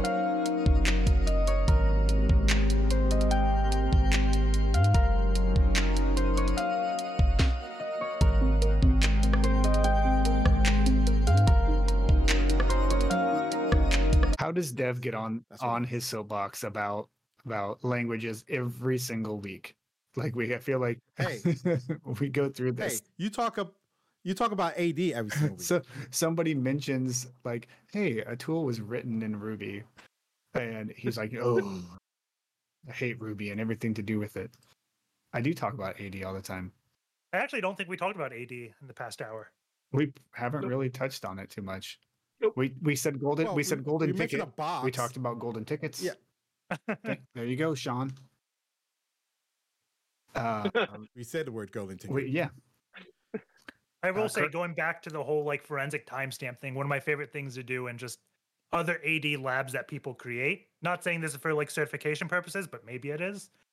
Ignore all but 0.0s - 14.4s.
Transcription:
0.00 1.65 F#3 medium
0.00 4.91 A#3 medium
0.00 1.65 C#4 medium
0.00 1.65 D#4 medium
0.00 1.65 F#4 medium
0.00 0.53 A#4 loud
0.00 1.65 A#4 medium
0.00 1.47 C#5 medium
0.00 1.65 D#5 medium
0.00 1.70 F5 loud
0.05 closed hi-hat medium
0.46 closed hi-hat medium
0.66 1.05 F#1 loud
0.66 kick medium
0.87 clap loud
0.87 closed hi-hat medium
1.07 1.66 F#1 loud
1.07 kick loud
1.07 closed hi-hat medium
1.27 3.05 D#5 medium
1.27 closed hi-hat medium
1.47 2.97 C#5 medium
1.47 closed hi-hat medium
1.68 2.27 G#1 loud
1.68 4.91 G#3 medium
1.68 4.91 C4 medium
1.68 4.91 G4 medium
1.68 3.80 A#4 loud
1.68 4.91 C5 medium
1.68 kick loud
1.68 closed hi-hat medium
2.09 closed hi-hat medium
2.29 3.89 G#1 loud
2.29 kick medium
2.50 clap loud
2.50 closed hi-hat medium
2.70 closed hi-hat medium
2.91 4.89 C5 medium
2.91 closed hi-hat medium
3.11 4.90 D#5 medium
3.11 closed hi-hat medium
3.21 closed hi-hat soft
3.31 4.86 G5 loud
3.31 closed hi-hat medium
3.72 closed hi-hat medium
3.93 4.76 G#1 loud
3.93 kick medium
4.13 clap loud
4.13 closed hi-hat medium
4.33 closed hi-hat medium
4.54 closed hi-hat medium
4.74 4.94 G#2 loud
4.74 6.41 F5 medium
4.74 closed hi-hat medium
4.84 closed hi-hat soft
4.94 5.53 F#1 loud
4.94 7.37 F#3 medium
4.94 8.18 A#3 medium
4.94 7.37 C#4 medium
4.94 7.37 D#4 medium
4.94 8.18 F#4 medium
4.94 7.06 A#4 loud
4.94 7.37 A#4 medium
4.94 8.18 D#5 medium
4.94 kick loud
4.94 closed hi-hat medium
5.35 closed hi-hat medium
5.56 6.54 F#1 loud
5.56 kick medium
5.76 clap loud
5.76 closed hi-hat medium
5.97 closed hi-hat medium
6.17 6.44 C5 medium
6.17 closed hi-hat medium
6.37 8.01 C#5 medium
6.37 closed hi-hat medium
6.48 closed hi-hat soft
6.57 8.23 F5 loud
6.57 closed hi-hat medium
6.99 closed hi-hat medium
7.19 7.39 F#1 loud
7.19 kick medium
7.39 kick loud
7.39 snare loud
7.80 9.58 D#5 medium
8.01 9.50 C#5 medium
8.21 8.80 G#1 loud
8.21 11.44 G#3 medium
8.21 9.44 G#3 medium
8.21 14.37 A#3 medium
8.21 11.44 C4 medium
8.21 11.44 G4 medium
8.21 10.33 A#4 loud
8.21 11.44 C5 medium
8.21 11.44 G5 loud
8.21 kick loud
8.21 closed hi-hat medium
8.41 8.81 C4 medium
8.62 9.42 A#4 loud
8.62 closed hi-hat medium
8.82 10.42 G#1 loud
8.82 9.22 C4 medium
8.82 kick medium
9.03 clap loud
9.03 closed hi-hat medium
9.23 10.04 C4 medium
9.23 closed hi-hat medium
9.33 cross-stick loud
9.43 10.25 A#4 medium
9.43 11.42 C5 medium
9.43 closed hi-hat medium
9.64 10.86 G#4 loud
9.64 11.43 D#5 medium
9.64 closed hi-hat medium
9.74 closed hi-hat soft
9.84 11.07 G#3 medium
9.84 11.39 G5 loud
9.84 closed hi-hat medium
10.05 10.44 C4 medium
10.25 11.06 A#4 loud
10.25 closed hi-hat medium
10.45 11.29 G#1 loud
10.45 10.85 C4 medium
10.45 kick medium
10.45 cross-stick loud
10.66 clap loud
10.66 closed hi-hat loud
10.86 11.48 C4 medium
10.86 closed hi-hat medium
11.07 11.48 A#4 loud
11.07 closed hi-hat medium
11.27 11.47 G#2 loud
11.27 11.48 G#4 loud
11.27 12.93 F5 medium
11.27 closed hi-hat medium
11.37 closed hi-hat soft
11.47 12.06 F#1 loud
11.47 14.37 F#3 medium
11.47 12.70 F#3 loud
11.47 14.37 C#4 medium
11.47 14.37 D#4 medium
11.47 14.37 F#4 medium
11.47 13.59 A#4 loud
11.47 14.37 A#4 medium
11.47 14.37 D#5 medium
11.47 kick loud
11.47 closed hi-hat medium
11.68 12.08 D#4 medium
11.88 12.69 A#5 loud
11.88 closed hi-hat medium
12.09 13.07 F#1 loud
12.09 12.48 D#4 medium
12.09 kick loud
12.29 clap loud
12.29 closed hi-hat medium
12.50 13.31 D#4 medium
12.50 closed hi-hat medium
12.60 cross-stick loud
12.69 12.96 C5 medium
12.69 13.51 A#5 loud
12.69 closed hi-hat medium
12.90 14.13 F#4 medium
12.90 14.37 C#5 medium
12.90 closed hi-hat medium
13.01 closed hi-hat soft
13.10 14.33 F#3 loud
13.10 14.37 F5 loud
13.10 closed hi-hat medium
13.32 13.71 D#4 medium
13.52 14.32 A#5 loud
13.52 closed hi-hat medium
13.72 14.11 F#1 loud
13.72 14.11 D#4 medium
13.72 kick medium
13.72 cross-stick loud
13.93 clap loud
13.93 closed hi-hat medium
14.12 14.37 F#1 loud
14.12 14.37 D#4 medium
14.12 kick loud
14.12 closed hi-hat medium
14.23 cross-stick loud
14.32 14.37 D#5 medium
14.32 14.37 A#5 loud
14.32 closed hi-hat medium

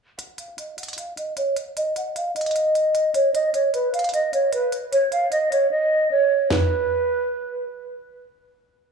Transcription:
0.19 0.37 F#5 medium
0.19 closed hi-hat medium
0.38 0.56 F5 medium
0.38 closed hi-hat medium
0.58 0.76 D#5 medium
0.58 closed hi-hat medium
0.78 0.96 F#5 medium
0.78 closed hi-hat medium
0.83 closed hi-hat medium
0.88 closed hi-hat medium
0.93 closed hi-hat medium
0.98 1.16 F5 medium
0.98 closed hi-hat medium
1.17 1.35 D#5 medium
1.17 closed hi-hat medium
1.37 1.55 C#5 medium
1.37 closed hi-hat medium
1.56 closed hi-hat medium
1.77 1.95 D#5 loud
1.77 closed hi-hat medium
1.96 2.15 F#5 medium
1.96 closed hi-hat medium
2.16 2.34 F5 medium
2.16 closed hi-hat medium
2.36 3.11 D#5 medium
2.36 closed hi-hat medium
2.41 closed hi-hat medium
2.46 closed hi-hat medium
2.51 closed hi-hat medium
2.56 closed hi-hat medium
2.75 closed hi-hat medium
2.95 closed hi-hat medium
3.14 3.33 C#5 medium
3.14 closed hi-hat medium
3.34 3.52 D#5 loud
3.34 closed hi-hat medium
3.54 3.72 C#5 medium
3.54 closed hi-hat medium
3.74 3.92 B4 medium
3.74 closed hi-hat medium
3.94 4.12 F5 medium
3.94 closed hi-hat medium
3.99 closed hi-hat medium
4.04 closed hi-hat medium
4.09 closed hi-hat medium
4.13 4.31 D#5 medium
4.13 closed hi-hat medium
4.33 4.51 C#5 medium
4.33 closed hi-hat medium
4.53 4.71 B4 medium
4.53 closed hi-hat medium
4.72 closed hi-hat medium
4.92 5.10 C#5 loud
4.92 closed hi-hat medium
5.12 5.30 F5 medium
5.12 closed hi-hat medium
5.32 5.50 D#5 medium
5.32 closed hi-hat medium
5.52 5.70 C#5 medium
5.52 closed hi-hat medium
5.71 6.08 D#5 medium
6.11 6.48 C#5 medium
6.50 7.65 B4 medium
6.50 snare loud
6.50 floor tom loud

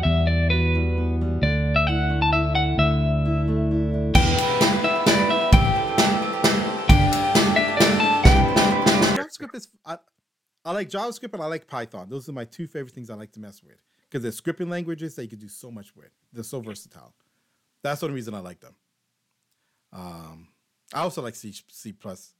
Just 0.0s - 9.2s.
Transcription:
0.00 0.54 E3 soft
0.00 0.96 B3 soft
0.00 0.28 E5 medium
0.04 1.42 E2 medium
0.04 1.39 E2 medium
0.04 0.73 G3 soft
0.27 0.50 D5 medium
0.50 1.40 F#4 medium
0.50 1.15 B4 medium
0.74 1.42 E3 soft
0.74 1.20 G3 soft
0.98 1.43 B3 soft
1.21 1.43 G3 soft
1.42 2.76 D2 medium
1.42 2.78 D3 medium
1.42 2.10 D4 soft
1.42 1.74 D5 medium
1.76 1.87 E5 medium
1.87 2.33 E4 medium
1.87 2.22 F#5 medium
2.10 2.76 A3 soft
2.10 2.55 D4 soft
2.22 2.32 A5 medium
2.33 3.24 E4 medium
2.33 2.55 E5 medium
2.55 2.76 D4 soft
2.55 2.78 F#5 medium
2.78 4.12 D2 medium
2.78 4.16 D3 medium
2.78 3.47 D4 soft
2.78 3.89 E5 medium
3.25 3.70 E4 medium
3.48 4.13 A3 soft
3.48 3.92 D4 soft
3.71 5.53 E4 soft
3.94 4.13 D4 soft
4.14 4.60 E2 medium
4.14 4.33 E2 medium
4.14 4.61 B2 medium
4.14 4.59 E3 medium
4.14 4.61 G3 medium
4.14 4.60 B3 medium
4.14 4.48 E4 medium
4.14 4.62 E4 medium
4.14 4.80 G5 medium
4.14 kick medium
4.14 crash medium
4.26 4.59 G4 medium
4.37 4.71 B4 medium
4.37 ride medium
4.49 4.83 E4 medium
4.59 4.83 E3 soft
4.59 4.83 G3 medium
4.59 4.82 B3 medium
4.59 4.81 E4 medium
4.59 4.94 G4 medium
4.59 snare medium
4.59 ride soft
4.72 5.06 B4 medium
4.82 5.05 E3 soft
4.82 5.06 G3 soft
4.82 5.07 B3 soft
4.82 5.06 E4 soft
4.82 5.18 E4 medium
4.82 5.08 E5 medium
4.96 5.29 G4 medium
5.06 5.29 E3 medium
5.06 5.29 G3 medium
5.06 5.28 B3 medium
5.06 5.27 E4 medium
5.06 5.40 B4 medium
5.06 5.29 D5 medium
5.06 snare medium
5.06 ride medium
5.19 5.53 E4 medium
5.29 5.51 E3 soft
5.29 5.52 G3 soft
5.29 5.52 B3 soft
5.29 5.52 E4 soft
5.29 5.53 G4 medium
5.29 5.53 E5 medium
5.41 5.53 B4 medium
5.52 5.70 A1 medium
5.52 5.98 A2 medium
5.52 5.96 E3 medium
5.52 5.98 G3 medium
5.52 5.86 C4 medium
5.52 5.98 C4 medium
5.52 5.99 G4 medium
5.52 6.17 G5 medium
5.52 kick medium
5.52 ride soft
5.65 5.98 G4 medium
5.76 6.10 A4 medium
5.88 6.21 C4 medium
5.97 6.41 E3 soft
5.97 6.43 G3 medium
5.97 6.43 C4 medium
5.97 6.32 G4 medium
5.97 6.45 G4 medium
5.97 snare medium
5.97 ride soft
6.11 6.44 A4 medium
6.22 6.67 C4 medium
6.33 6.78 G4 medium
6.42 6.66 E3 medium
6.42 6.66 G3 medium
6.42 6.65 C4 medium
6.42 6.64 G4 medium
6.42 6.77 A4 medium
6.42 snare medium
6.42 ride medium
6.65 6.86 G3 soft
6.65 6.89 C4 soft
6.65 6.88 G4 medium
6.78 6.89 A4 medium
6.87 8.21 G1 medium
6.87 7.06 G1 medium
6.87 8.21 G2 medium
6.87 7.33 G3 medium
6.87 8.22 G3 medium
6.87 7.33 A3 medium
6.87 8.22 D4 medium
6.87 7.35 D4 medium
6.87 7.22 D4 medium
6.87 7.36 G4 medium
6.87 8.22 A4 medium
6.87 8.22 D5 medium
6.87 7.59 G5 medium
6.87 kick medium
6.87 ride medium
7.01 7.33 G4 medium
7.12 7.44 A4 medium
7.12 ride medium
7.24 7.56 D4 medium
7.33 7.56 G3 medium
7.33 7.57 A3 soft
7.33 7.56 D4 medium
7.33 7.67 G4 medium
7.33 7.54 G4 medium
7.33 snare medium
7.33 ride medium
7.46 7.79 A4 medium
7.55 7.77 A3 soft
7.55 7.78 D4 soft
7.55 7.90 D4 medium
7.55 7.79 G4 soft
7.55 7.77 E5 medium
7.68 8.02 G4 medium
7.77 8.01 G3 medium
7.77 8.02 A3 medium
7.77 8.01 D4 medium
7.77 8.00 G4 medium
7.77 8.13 A4 medium
7.77 8.02 D5 medium
7.77 snare medium
7.77 ride medium
7.91 8.25 D4 medium
8.00 8.24 A3 soft
8.00 8.23 D4 soft
8.00 8.24 G4 medium
8.00 8.25 G4 medium
8.00 8.23 A5 medium
8.14 8.25 A4 medium
8.23 9.16 C2 medium
8.23 8.42 C2 medium
8.23 8.69 C3 medium
8.23 9.16 C3 medium
8.23 8.67 E3 medium
8.23 8.69 G3 medium
8.23 9.16 G3 medium
8.23 8.70 D4 medium
8.23 8.58 D4 medium
8.23 9.16 E4 medium
8.23 8.70 G4 medium
8.23 9.16 C5 medium
8.23 9.16 D5 medium
8.23 9.16 G5 medium
8.23 kick loud
8.23 snare soft
8.37 8.69 E4 medium
8.48 8.81 C5 medium
8.56 8.92 D4 medium
8.56 snare medium
8.69 9.13 E3 soft
8.69 9.14 G3 medium
8.69 9.15 D4 medium
8.69 9.03 E4 medium
8.69 9.16 G4 medium
8.82 9.14 C5 medium
8.86 snare medium
8.93 9.16 D4 medium
9.01 9.16 E4 medium
9.01 snare medium

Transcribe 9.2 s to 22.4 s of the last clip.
JavaScript is. I, I like JavaScript and I like Python. Those are my two favorite things I like to mess with because they're scripting languages that you can do so much with. They're so versatile. That's the only reason I like them. Um, I also like C C plus.